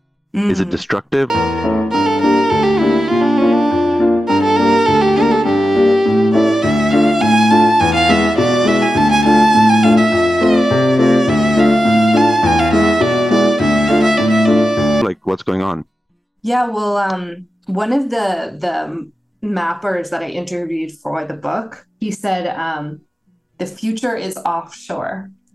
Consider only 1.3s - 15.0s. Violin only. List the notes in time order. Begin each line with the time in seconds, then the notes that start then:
Already playing: A#4
1.91 A#4
2.06 A4
2.21 A#4
2.50 A4
2.63 G4
2.78 E4
3.08 F4
3.21 D4
3.38 C#4
3.53 D4
4.27 A#4
4.42 A4
4.56 A#4
4.86 A4
5.01 G4
5.16 A#4
5.31 A4
5.46 G4
6.34 D5
6.63 E5
6.91 F5
7.21 G#5
7.51 A5
7.80 G#5
7.94 F5
8.09 E5
8.38 D5
8.67 E5
8.82 G#5
8.97 A5
9.12 G#5
9.25 A5
9.70 G#5
9.84 F5
9.97 E5
10.43 D5
10.99 D5
11.29 E5
11.60 F5
12.17 A5
12.46 G#5
12.59 F5
12.73 E5
13.02 D5
13.31 D5
13.61 E5
13.88 F5
14.03 E5
14.18 D5
14.30 E5
14.46 D5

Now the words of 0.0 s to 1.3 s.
Mm. Is it mm. destructive?